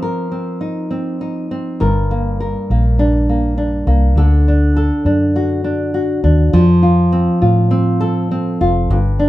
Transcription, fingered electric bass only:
1.81 2.54 G1 loud
2.70 3.84 A#1 medium
3.87 4.15 C2 medium
4.16 4.90 D2 loud
5.05 6.20 F#2 medium
6.24 6.51 D#2 medium
6.53 7.27 F2 medium
7.42 8.57 A2 medium
8.61 8.88 F1 medium
8.90 9.28 G1 loud

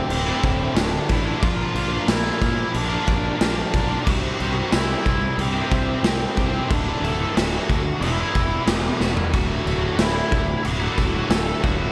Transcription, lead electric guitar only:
0.00 0.72 C4 medium
0.00 0.76 C5 medium
0.76 1.39 D4 medium
0.76 1.45 D5 medium
1.43 2.05 F4 medium
1.43 2.05 F5 medium
2.09 2.71 E4 medium
2.09 2.71 E5 medium
2.74 3.36 D4 medium
2.74 3.36 D5 medium
3.42 4.04 D4 medium
3.42 4.09 D5 medium
4.09 4.70 F#4 medium
4.09 4.73 F#5 loud
4.74 5.35 E4 medium
4.74 5.41 E5 loud
5.40 6.01 C4 medium
5.40 6.01 C5 medium
6.05 6.67 C4 medium
6.05 6.72 C5 medium
6.73 7.02 D4 medium
6.73 7.05 D5 medium
7.04 7.34 A4 medium
7.04 7.38 A5 medium
7.35 7.97 F#4 medium
7.35 7.98 F#5 loud
8.01 8.96 E4 medium
8.01 8.74 E5 loud
8.74 9.00 D5 loud
9.00 9.09 F#4 medium
9.00 9.09 F#5 medium
9.34 9.95 F#4 medium
9.34 10.01 F#5 medium
10.00 10.61 E4 medium
10.00 10.68 E5 medium
10.65 11.26 F#4 medium
10.65 11.30 F#5 loud
11.29 11.60 A4 medium
11.29 11.63 A5 medium
11.63 11.91 F#4 medium
11.63 11.91 F#5 medium

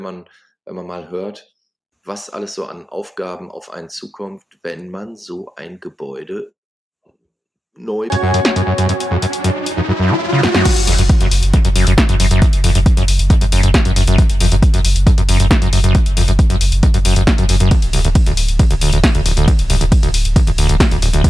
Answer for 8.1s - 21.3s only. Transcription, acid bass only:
8.12 8.16 F#2 loud
8.23 8.32 F#2 medium
8.34 8.40 F#2 medium
8.56 8.62 F#2 loud
8.67 8.73 F#2 medium
8.78 8.87 F#2 loud
8.89 8.93 F#2 medium
9.11 9.17 F2 loud
9.22 9.26 F#2 medium
9.44 9.50 F#2 loud
9.77 9.81 F2 medium
9.88 9.92 F#2 loud
9.99 10.12 F#2 loud
10.11 10.14 F#3 medium
10.33 10.41 C#3 medium
10.43 10.47 F#2 loud
10.54 10.63 F#2 medium
10.65 10.69 F#2 medium
10.87 10.94 F2 loud
10.99 11.02 F#2 medium
11.21 11.27 F#2 loud
11.54 11.57 F2 medium
11.65 11.68 F#2 loud
11.76 11.85 F#2 medium
11.87 11.93 F#2 medium
12.09 12.15 F#2 loud
12.20 12.26 F#2 medium
12.31 12.40 F#2 loud
12.64 12.70 F2 loud
12.75 12.79 F#2 medium
12.97 13.03 F#2 loud
13.30 13.34 F2 medium
13.41 13.45 F#2 loud
13.52 13.61 F#2 medium
13.63 13.69 F#2 medium
13.85 13.91 F#2 loud
13.96 14.02 F#2 medium
14.08 14.16 F#2 loud
14.41 14.47 F2 loud
14.52 14.55 F#2 medium
14.74 14.80 F#2 loud
15.07 15.10 F2 medium
15.18 15.21 F#2 loud
15.29 15.38 F#2 medium
15.40 15.46 F#2 medium
15.62 15.68 F#2 loud
15.73 15.79 F#2 medium
15.84 15.93 F#2 loud
16.17 16.23 F2 loud
16.28 16.32 F#2 medium
16.50 16.56 F#2 loud
16.83 16.87 F2 medium
16.94 16.98 F#2 loud
17.05 17.14 F#2 medium
17.16 17.22 F#2 medium
17.38 17.44 F#2 loud
17.49 17.55 F#2 medium
17.60 17.69 F#2 loud
17.71 17.75 D2 medium
17.93 17.99 C2 loud
18.04 18.08 D2 medium
18.27 18.33 D2 loud
18.59 18.63 C2 medium
18.71 18.74 D2 loud
18.82 18.91 D2 medium
18.93 18.99 D2 medium
19.15 19.21 D2 loud
19.26 19.32 D1 medium
19.37 19.46 D2 loud
19.70 19.76 C2 loud
19.81 19.85 D2 medium
20.03 20.09 D2 loud
20.36 20.40 C2 medium
20.47 20.51 D2 loud
20.58 20.67 D2 medium
20.69 20.75 D2 medium
20.91 20.97 D2 loud
21.02 21.08 D1 medium
21.13 21.22 D2 loud

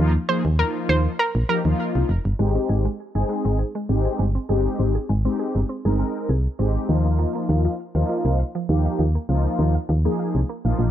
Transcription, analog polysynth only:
0.00 0.13 F3 medium
0.00 0.13 A#3 medium
0.00 0.13 D#4 medium
0.00 0.13 F4 loud
0.29 0.43 F3 medium
0.29 0.43 A#3 medium
0.29 0.43 D#4 medium
0.29 0.43 G#4 medium
0.59 1.12 F3 medium
0.59 1.12 A#3 medium
0.59 1.12 D#4 medium
0.59 1.13 F4 medium
1.49 1.58 F3 medium
1.49 1.58 A#3 medium
1.49 1.58 D#4 medium
1.49 1.59 G4 medium
1.65 2.08 F3 medium
1.65 2.08 A#3 medium
1.65 2.08 D#4 medium
1.65 2.08 F4 medium
2.39 2.84 G#3 loud
2.39 2.84 C4 medium
2.39 2.84 D#4 medium
2.39 2.84 G4 loud
3.15 3.58 G#3 loud
3.15 3.58 C4 medium
3.15 3.58 D#4 medium
3.15 3.58 G#4 loud
3.89 4.25 G#3 medium
3.89 4.25 C4 medium
3.89 4.25 D#4 medium
3.89 4.25 G4 loud
4.49 4.94 G#3 loud
4.49 4.94 C4 medium
4.49 4.94 D#4 medium
4.49 4.94 G4 loud
5.25 5.60 G#3 medium
5.25 5.60 C4 medium
5.25 5.60 D#4 medium
5.25 5.60 G4 loud
5.85 6.28 G#3 medium
5.85 6.28 C4 medium
5.85 6.28 D#4 medium
5.85 6.29 A#4 loud
6.59 6.89 G#3 medium
6.59 6.89 C4 medium
6.59 6.88 D#4 medium
6.59 6.89 G4 loud
6.89 7.73 F3 medium
6.89 7.73 A#3 medium
6.89 7.74 D#4 medium
6.89 7.74 F4 loud
7.95 8.38 F3 loud
7.95 8.38 A#3 loud
7.95 8.38 D#4 loud
7.95 8.38 F4 loud
8.69 9.05 F3 medium
8.69 9.05 A#3 medium
8.69 9.05 D#4 medium
8.69 9.05 G4 loud
9.29 9.74 F3 loud
9.29 9.74 A#3 medium
9.29 9.74 D#4 medium
9.29 9.74 F4 loud
10.05 10.40 F3 medium
10.05 10.40 A#3 medium
10.05 10.40 D#4 medium
10.05 10.40 G#4 loud
10.65 10.90 F3 loud
10.65 10.90 A#3 medium
10.65 10.90 D#4 medium
10.65 10.90 F4 loud

